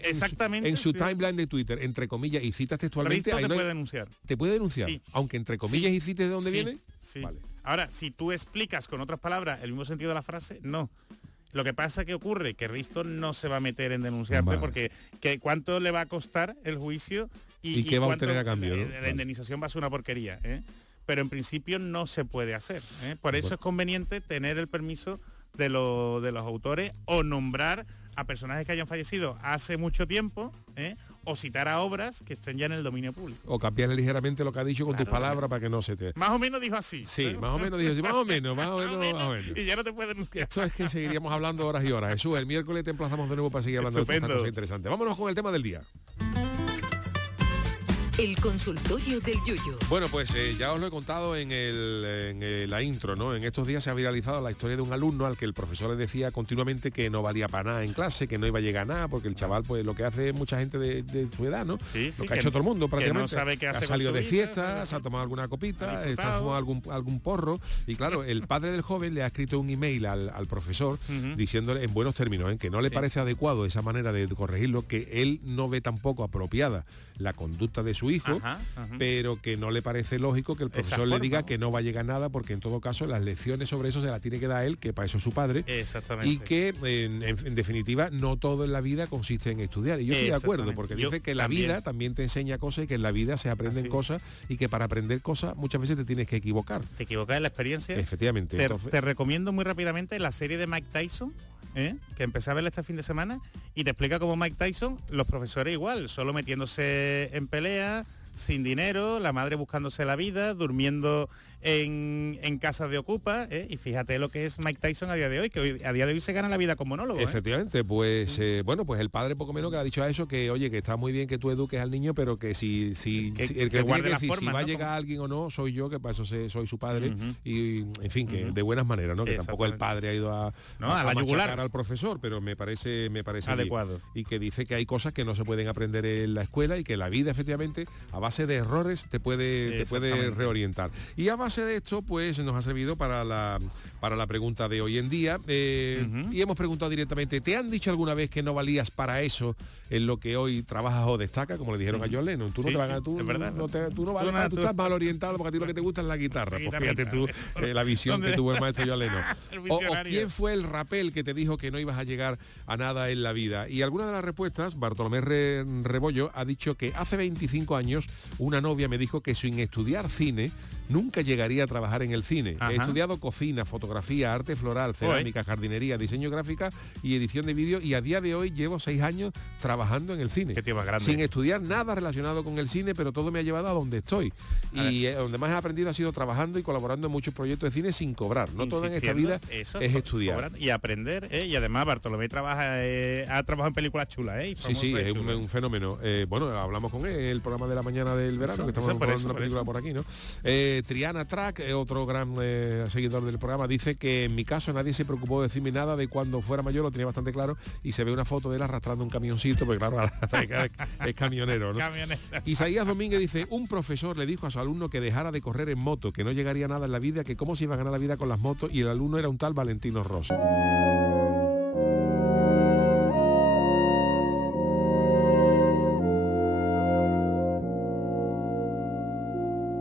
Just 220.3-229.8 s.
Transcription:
220.37 221.45 F2 medium
220.37 221.45 F3 medium
220.37 221.74 C#4 medium
220.37 220.84 D#5 medium
220.37 221.45 G#5 medium
220.84 221.06 C#5 medium
221.08 221.30 C5 medium
221.30 221.74 C#5 medium
221.72 223.13 D#2 medium
221.72 223.07 F#3 medium
221.72 223.08 D#4 medium
221.72 222.17 C5 loud
221.72 223.11 F#5 medium
222.18 223.09 C5 loud
223.10 224.52 C#2 medium
223.10 224.50 F3 medium
223.10 224.34 F4 medium
223.10 223.58 D#5 loud
223.10 224.51 A#5 medium
223.58 224.52 C#5 medium
224.51 226.00 D#2 medium
224.51 226.01 F#3 medium
224.51 225.95 D#4 medium
224.51 225.96 C5 loud
224.51 226.01 A#5 medium
225.98 227.63 F2 medium
225.98 227.60 F3 medium
225.98 227.58 D#4 medium
225.98 226.78 A4 medium
225.98 227.60 F5 medium
226.80 227.06 C5 medium
227.06 227.33 A#4 medium
227.34 227.62 C5 medium
227.60 229.80 A#1 medium
227.60 229.19 F3 soft
227.60 229.80 C#4 soft
227.60 229.30 A#4 medium
227.60 229.80 F5 soft
229.33 229.80 F4 medium

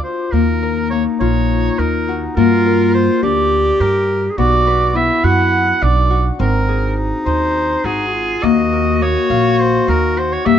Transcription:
0.00 0.33 A#3 medium
0.00 1.85 D4 medium
0.00 1.20 F4 medium
0.00 0.62 A#4 medium
0.00 0.33 C5 medium
0.32 1.05 D#2 medium
0.32 0.92 A#3 medium
0.32 2.32 D#4 medium
0.32 0.90 A#4 medium
0.63 2.65 A#4 medium
0.90 2.37 A#3 medium
0.90 1.04 C#5 medium
1.20 1.68 A#1 medium
1.20 2.14 F4 medium
1.20 1.80 C#5 medium
1.78 2.26 D#2 medium
1.78 3.29 D#4 medium
1.78 2.22 A#4 medium
2.08 3.87 F#4 medium
2.36 3.08 G2 medium
2.36 4.44 A#3 medium
2.36 3.24 F4 loud
2.36 2.90 A#4 medium
2.66 4.44 A#4 medium
2.94 3.21 C5 medium
3.22 3.70 D2 medium
3.22 5.81 D4 medium
3.22 4.32 G4 loud
3.22 3.82 D5 medium
3.80 4.28 G2 medium
3.80 5.30 G4 medium
3.80 4.24 A#4 medium
4.31 4.39 G#4 medium
4.38 5.09 B1 medium
4.38 4.95 B3 medium
4.38 4.97 F#4 loud
4.38 4.97 D5 loud
4.67 6.45 B4 medium
4.95 6.45 B3 medium
4.95 6.12 E4 medium
4.95 5.25 E5 medium
5.24 5.71 F#2 medium
5.24 6.10 F#4 medium
5.24 5.84 F#5 loud
5.81 6.29 B1 medium
5.81 7.33 D4 medium
5.81 6.25 D5 medium
6.10 7.85 F#4 medium
6.39 7.11 G#1 medium
6.39 9.39 C4 medium
6.39 8.03 D#4 medium
6.39 6.94 A#4 medium
6.69 8.96 G#4 medium
7.26 7.74 D#2 medium
7.26 9.87 D#4 medium
7.26 7.86 C5 medium
7.84 8.33 G#1 medium
7.84 9.36 F#4 medium
7.84 8.45 G#4 medium
8.07 8.15 F#4 soft
8.14 8.43 F4 medium
8.43 9.15 D#2 medium
8.43 9.01 A#3 medium
8.43 10.42 F#4 loud
8.43 9.04 D#5 medium
8.73 10.58 A#4 medium
9.01 10.45 A#3 medium
9.01 9.62 C#5 medium
9.30 9.78 A#1 medium
9.30 10.23 F5 medium
9.60 9.89 C5 medium
9.88 10.36 D#2 medium
9.88 10.58 D#4 medium
9.88 10.19 A#4 medium
10.17 10.58 F#4 medium
10.17 10.34 C5 medium
10.32 10.47 C#5 medium
10.46 10.58 G2 medium
10.46 10.58 A#3 medium
10.46 10.58 G4 loud
10.46 10.58 E5 medium

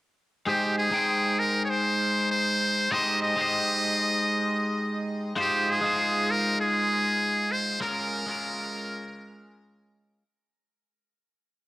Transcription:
0.47 0.89 G#3 medium
0.47 0.90 D#4 medium
0.47 0.90 G4 medium
0.47 0.76 G4 medium
0.47 0.91 C5 loud
0.78 1.41 G#4 medium
0.91 2.88 G#3 medium
0.91 2.88 D#4 medium
0.91 2.89 G5 medium
0.96 2.90 C5 medium
1.39 1.63 A#4 medium
1.65 1.71 C#5 medium
1.70 2.31 C5 medium
2.31 2.93 C5 loud
2.91 3.34 G#3 medium
2.91 3.35 D#4 medium
2.91 3.35 G4 medium
2.91 3.36 C5 loud
2.91 3.22 D#5 loud
3.23 5.03 D#5 loud
3.36 5.33 G#3 medium
3.36 5.33 D#4 medium
3.36 5.34 G4 medium
3.41 5.35 C5 medium
5.36 5.79 G#3 medium
5.36 5.79 D#4 medium
5.36 5.80 F4 medium
5.36 5.80 C5 loud
5.40 5.72 G4 medium
5.70 6.32 G#4 medium
5.81 7.78 G#3 medium
5.81 7.78 D#4 medium
5.81 7.79 F4 medium
5.86 7.80 C5 medium
6.31 6.60 A#4 medium
6.61 7.53 G#4 medium
7.52 7.81 C5 loud
7.80 8.24 G#3 medium
7.80 8.24 C#4 medium
7.80 8.25 F4 medium
7.80 9.62 A#4 loud
7.80 8.25 A#4 loud
8.26 10.23 G#3 medium
8.26 10.23 C#4 medium
8.26 10.24 F4 medium
8.31 10.25 A#4 medium

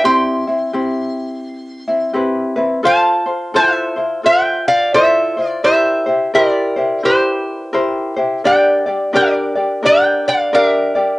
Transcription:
0.04 0.47 C4 medium
0.04 0.46 E4 medium
0.04 0.47 G4 medium
0.04 2.11 G5 medium
0.04 2.11 C6 medium
0.47 0.73 C4 soft
0.47 0.73 E4 soft
0.73 1.88 C4 medium
0.73 1.87 E4 medium
0.73 1.87 G4 medium
1.88 2.13 C4 soft
1.88 2.14 E4 soft
2.14 2.56 C4 medium
2.14 2.56 E4 medium
2.14 2.57 G4 medium
2.14 2.55 B4 medium
2.56 2.83 C4 soft
2.56 2.82 E4 medium
2.56 2.84 B4 medium
2.83 3.27 F4 medium
2.83 3.26 A4 medium
2.83 3.25 C5 medium
2.83 3.51 F5 medium
2.83 3.58 A5 medium
3.26 3.53 F4 soft
3.26 3.54 C5 soft
3.54 3.96 E4 medium
3.54 3.97 F4 medium
3.54 3.97 A4 medium
3.54 3.95 C5 medium
3.54 4.21 C5 medium
3.54 4.25 E5 medium
3.96 4.23 E4 soft
3.96 4.23 F4 soft
3.96 4.24 C5 soft
4.23 4.94 F4 medium
4.23 4.93 A4 medium
4.23 4.95 C5 medium
4.23 4.65 E5 medium
4.23 4.68 G5 loud
4.68 4.93 D5 medium
4.68 4.94 F5 medium
4.94 5.37 E4 medium
4.94 5.37 F4 medium
4.94 5.37 A4 medium
4.94 5.60 C5 medium
4.94 5.36 C5 medium
4.94 5.48 E5 medium
5.37 5.63 E4 soft
5.37 5.64 F4 soft
5.37 5.63 C5 medium
5.48 5.63 D5 medium
5.64 6.07 E4 medium
5.64 6.06 G4 medium
5.64 6.07 A#4 medium
5.64 6.30 C5 medium
5.64 6.05 C5 medium
5.64 6.30 E5 medium
6.06 6.33 E4 soft
6.06 6.33 G4 soft
6.06 6.34 C5 soft
6.34 6.77 E4 medium
6.34 6.76 G4 medium
6.34 6.77 A#4 medium
6.34 7.01 A#4 medium
6.34 6.75 C5 medium
6.34 7.07 D5 medium
6.76 7.02 E4 soft
6.76 7.03 G4 soft
6.76 7.04 C5 medium
7.03 7.72 E4 medium
7.03 7.74 G4 medium
7.03 8.13 G4 medium
7.03 7.72 A#4 medium
7.03 7.73 C5 medium
7.03 8.13 C5 medium
7.73 8.16 E4 medium
7.73 8.16 G4 medium
7.73 8.16 A#4 medium
7.73 8.15 C5 medium
8.16 8.45 E4 soft
8.16 8.44 G4 medium
8.16 8.44 C5 medium
8.44 8.87 D4 medium
8.44 8.86 G4 medium
8.44 8.87 A#4 medium
8.44 9.11 D5 medium
8.44 8.85 D5 medium
8.44 9.17 G5 medium
8.86 9.12 D4 soft
8.86 9.13 G4 soft
8.86 9.13 D5 medium
9.13 9.56 D4 medium
9.13 9.56 G4 medium
9.13 9.56 A#4 medium
9.13 9.81 A#4 medium
9.13 9.54 D5 medium
9.13 9.84 D5 medium
9.55 9.82 D4 soft
9.55 9.83 G4 soft
9.55 9.83 D5 soft
9.83 10.52 D4 medium
9.83 10.53 G4 medium
9.83 10.52 A#4 medium
9.83 10.53 D5 medium
9.83 10.24 D5 medium
9.83 10.28 G5 loud
10.28 10.53 D5 medium
10.28 10.55 F5 medium
10.53 10.96 D4 medium
10.53 10.95 G4 medium
10.53 10.96 A#4 medium
10.53 11.18 A#4 medium
10.53 10.94 D5 medium
10.53 10.66 F5 medium
10.66 11.18 E5 medium
10.95 11.18 D4 soft
10.95 11.18 G4 medium
10.95 11.18 D5 medium

